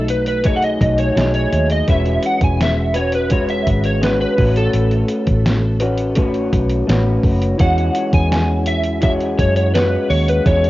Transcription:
Already playing: fingered electric bass B1, clean electric guitar B2 F#3 A3 D#4 F#4
0.08 electric slide guitar B4, closed hi-hat
0.26 electric slide guitar B4, closed hi-hat
0.44 clean electric guitar F#3 A3 D#4 G#4, electric slide guitar C#5, kick, closed hi-hat
0.56 electric slide guitar F#5
0.63 electric slide guitar D#5, closed hi-hat
0.81 fingered electric bass B1, kick, closed hi-hat
0.98 electric slide guitar C#5, closed hi-hat
1.16 fingered electric bass B1, clean electric guitar F#3 A3 D#4 G#4, snare, closed hi-hat
1.34 electric slide guitar C#5, closed hi-hat
1.52 fingered electric bass D#2, closed hi-hat
1.70 electric slide guitar D#5, closed hi-hat
1.88 fingered electric bass E1, clean electric guitar E3 G#3 C#4 F#4 B4, electric slide guitar E5, kick, closed hi-hat
2.06 closed hi-hat
2.23 electric slide guitar F#5, closed hi-hat
2.41 fingered electric bass E1, electric slide guitar G#5, kick, closed hi-hat
2.61 electric slide guitar E5, snare, closed hi-hat
2.94 clean electric guitar C#4 F#4 B4, electric slide guitar C#5, closed hi-hat
3.12 electric slide guitar B4, closed hi-hat
3.30 clean electric guitar G#3 C#4 F#4 B4, electric slide guitar C#5, kick, closed hi-hat
3.49 electric slide guitar E5, closed hi-hat
3.67 fingered electric bass G#1, kick, closed hi-hat
3.84 electric slide guitar C#5, closed hi-hat
4.01 clean electric guitar G#3 C#4 F#4 B4, electric slide guitar B4, snare, closed hi-hat
4.21 electric slide guitar B4
4.36 fingered electric bass A1, clean electric guitar C#4 F#4 B4, kick, open hi-hat
4.40 clean electric guitar A3
4.56 electric slide guitar A4, closed hi-hat
4.73 fingered electric bass A1, closed hi-hat
4.91 closed hi-hat
5.08 closed hi-hat
5.27 fingered electric bass A1, kick, closed hi-hat
5.46 snare, closed hi-hat
5.80 clean electric guitar C#4 F#4 B4, closed hi-hat
5.97 closed hi-hat
6.15 clean electric guitar A3 C#4 F#4 B4, kick, closed hi-hat
6.34 closed hi-hat
6.53 fingered electric bass B1, kick, closed hi-hat
6.69 closed hi-hat
6.87 fingered electric bass A1, clean electric guitar A3 C#4 F#4 B4, snare, closed hi-hat
7.23 fingered electric bass F#1, kick, open hi-hat
7.42 closed hi-hat
7.58 fingered electric bass E2, clean electric guitar E3 G#3 C#4, electric slide guitar F#5, kick, closed hi-hat
7.62 clean electric guitar F#4
7.78 closed hi-hat
7.95 closed hi-hat
8.13 fingered electric bass E2, electric slide guitar G#5, kick, closed hi-hat
8.32 snare, closed hi-hat
8.66 electric slide guitar E5, closed hi-hat
8.83 closed hi-hat
9.01 clean electric guitar E3 G#3 C#4 F#4, electric slide guitar E5, kick, closed hi-hat
9.20 closed hi-hat
9.39 fingered electric bass F#2, electric slide guitar C#5, kick, closed hi-hat
9.56 electric slide guitar C#5, closed hi-hat
9.74 clean electric guitar G#3 C#4 F#4, electric slide guitar B4, snare, closed hi-hat
10.10 fingered electric bass D#2, electric slide guitar C#5, open hi-hat
10.28 electric slide guitar B4, closed hi-hat
10.45 fingered electric bass E2, clean electric guitar E3 G#3 C#4 F#4, electric slide guitar C#5, kick, closed hi-hat
10.64 closed hi-hat

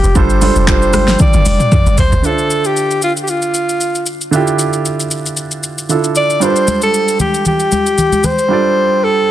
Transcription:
Already playing: grand piano G3 D4 F4 A4 B4 C5, alto saxophone G4
0.04 log drum bass F1, shaker
0.15 log drum bass G1, grand piano G3 D4 F4 A4 C5, alto saxophone C5, kick, shaker
0.30 shaker
0.41 grand piano G3 D4 F4 A4 C5, open hi-hat, high conga, shaker
0.56 log drum bass F1, shaker
0.67 grand piano G3 D4 F4 A4 C5, alto saxophone C5, kick, clap, shaker
0.82 shaker
0.93 log drum bass G1, cross-stick, open hi-hat, high conga, shaker
1.08 snare, shaker
1.19 alto saxophone D5, kick, high tom, low conga, shaker
1.33 log drum bass G1, high tom, shaker
1.45 log drum bass F1, open hi-hat, high conga, shaker
1.60 mid tom, shaker
1.72 kick, mid tom, low conga, shaker
1.86 log drum bass G1, high conga, shaker
1.98 log drum bass A1, alto saxophone C5, floor tom, open hi-hat, low conga, shaker
2.12 log drum bass G1, floor tom, shaker
2.22 grand piano D3 D4 F4 E5, alto saxophone A4, shaker
2.27 grand piano C5
2.38 shaker
2.50 shaker
2.64 alto saxophone G4, shaker
2.77 shaker
2.91 shaker
3.02 alto saxophone F4, shaker
3.17 shaker
3.23 alto saxophone G4
3.28 alto saxophone F4, shaker
3.42 shaker
3.54 shaker
3.69 shaker
3.81 shaker
3.95 shaker
4.06 shaker
4.21 shaker
4.31 grand piano D3 D4 E4 F4, shaker
4.36 grand piano G4
4.47 shaker
4.59 shaker
4.73 shaker
4.85 shaker
5.00 shaker
5.11 shaker
5.26 shaker
5.37 shaker
5.51 shaker
5.63 shaker
5.78 shaker
5.89 grand piano D3 D4 E4 F4 A4, shaker
6.04 shaker
6.15 alto saxophone D5, shaker
6.30 shaker
6.40 grand piano G3 D4 F4 A4, alto saxophone C5, shaker
6.45 grand piano B4
6.51 grand piano C5
6.56 shaker
6.68 high conga, shaker
6.82 alto saxophone A4, shaker
6.94 shaker
7.08 shaker
7.20 alto saxophone G4, high conga, low conga, shaker
7.34 shaker
7.45 alto saxophone G4, low conga, shaker
7.60 shaker
7.72 high conga, shaker
7.86 shaker
7.98 low conga, shaker
8.12 high conga, shaker
8.24 alto saxophone C5, high conga, low conga, shaker
8.39 shaker
8.48 grand piano G3 D4 F4 A4
8.53 grand piano D5
9.04 alto saxophone A4

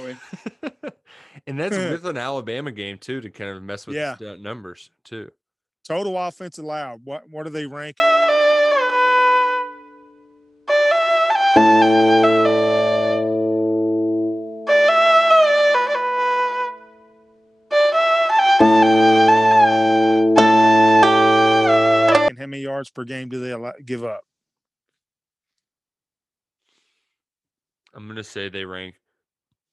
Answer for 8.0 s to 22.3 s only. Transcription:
Already playing: erhu E5
8.22 erhu E5
8.28 erhu D5
8.72 erhu B4
8.91 erhu B4
10.69 erhu D5
10.91 erhu E5
11.30 erhu A5
11.35 erhu G5
11.56 hammered dulcimer A2, erhu A5
11.81 erhu G5
12.24 erhu E5
12.45 erhu D5
14.68 erhu D5
14.89 erhu E5
15.30 erhu D5
15.75 erhu B4
15.89 erhu D5
15.95 erhu B4
17.72 erhu D5
17.94 erhu E5
18.31 erhu A5
18.39 erhu G5
18.60 hammered dulcimer A2, erhu A5
18.82 erhu G5
19.28 erhu A5
19.51 erhu G5
20.37 hammered dulcimer A2, pipa A4, erhu A5
21.02 pipa G4, erhu G5
21.69 erhu E5
22.07 pipa E4, erhu E5
22.12 pipa D4, erhu D5

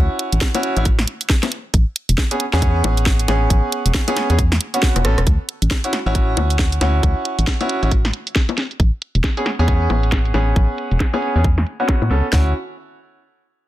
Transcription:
Already playing: grand piano C#4 E4 F#4
0.19 closed hi-hat
0.32 fm bass A1, closed hi-hat
0.41 kick, snare
0.55 grand piano C#4 E4 F#4, closed hi-hat, high bongo
0.63 closed hi-hat
0.77 fm bass A1, grand piano C#4 E4 F#4, closed hi-hat
0.85 kick, closed hi-hat
0.99 snare
1.07 closed hi-hat
1.21 closed hi-hat
1.30 kick, snare
1.43 snare, closed hi-hat, high bongo
1.52 closed hi-hat
1.74 fm bass A1, kick, closed hi-hat
1.96 closed hi-hat
2.09 fm bass E1, closed hi-hat
2.18 kick, snare
2.31 grand piano B3 C#4 G#4, closed hi-hat
2.40 closed hi-hat
2.53 fm bass E2, grand piano B3 C#4 G#4, snare
2.62 kick, closed hi-hat
2.84 fm bass A1, closed hi-hat, high bongo
2.97 closed hi-hat
3.06 kick, snare
3.19 closed hi-hat
3.28 fm bass A1, grand piano B3 C#4 G#4, snare, closed hi-hat, high bongo
3.50 fm bass A1, kick, closed hi-hat
3.72 closed hi-hat
3.86 fm bass E1, closed hi-hat
3.94 kick, snare
4.08 grand piano B3 C#4 G#4, closed hi-hat, high bongo
4.17 snare, closed hi-hat
4.30 fm bass E2, grand piano B3 C#4 G#4, closed hi-hat
4.39 kick, closed hi-hat
4.52 snare
4.61 closed hi-hat
4.74 grand piano B3 C#4 F#4, closed hi-hat
4.83 kick, snare
4.96 fm bass E1, cross-stick, closed hi-hat, high bongo
5.05 fm bass A1, grand piano B3 C#4 A4, cross-stick, closed hi-hat
5.18 fm bass E1, cross-stick, closed hi-hat
5.27 fm bass D2, kick, closed hi-hat
5.49 closed hi-hat
5.62 fm bass A1, closed hi-hat
5.71 kick, snare
5.84 grand piano C#4 E4 F#4, closed hi-hat
5.93 snare, closed hi-hat
6.06 fm bass A1, grand piano C#4 E4 F#4
6.15 kick, closed hi-hat
6.37 fm bass D2, closed hi-hat, high bongo
6.50 closed hi-hat
6.59 kick, snare
6.72 closed hi-hat
6.81 fm bass D2, grand piano C#4 E4 F#4, snare, closed hi-hat, high bongo
7.03 fm bass D2, kick, closed hi-hat
7.25 closed hi-hat
7.39 fm bass A1, closed hi-hat
7.47 kick, snare
7.61 grand piano C#4 E4 F#4, closed hi-hat, high bongo
7.69 closed hi-hat
7.83 fm bass A1, grand piano C#4 E4 F#4, closed hi-hat
7.91 kick, closed hi-hat
8.05 snare
8.13 closed hi-hat
8.27 closed hi-hat
8.36 kick, snare
8.49 closed hi-hat, high bongo
8.58 snare, closed hi-hat
8.71 closed hi-hat
8.80 fm bass A1, kick, closed hi-hat
9.02 closed hi-hat
9.15 fm bass E1, closed hi-hat
9.24 kick, snare
9.37 grand piano B3 C#4 G#4, closed hi-hat
9.46 snare, closed hi-hat
9.59 fm bass E2, grand piano B3 C#4 G#4
9.68 kick, closed hi-hat
9.90 fm bass A1, closed hi-hat, high bongo
10.03 closed hi-hat
10.12 kick, snare
10.25 closed hi-hat
10.34 fm bass A1, grand piano B3 C#4 G#4, snare, closed hi-hat, high bongo
10.56 fm bass A1, kick, closed hi-hat
10.78 closed hi-hat
10.91 fm bass E1, closed hi-hat
11.00 kick, snare
11.14 grand piano B3 C#4 G#4, closed hi-hat, high bongo
11.22 closed hi-hat
11.36 fm bass E2, grand piano B3 C#4 G#4, closed hi-hat
11.44 kick, closed hi-hat
11.58 snare
11.67 closed hi-hat
11.80 grand piano B3 C#4 F#4, closed hi-hat
11.89 kick, snare
12.02 fm bass A2, closed hi-hat, high bongo
12.10 fm bass C#2, grand piano B3 C#4 A4, snare, closed hi-hat
12.24 closed hi-hat
12.33 fm bass D2, grand piano C#4 E4 F#4, kick, snare

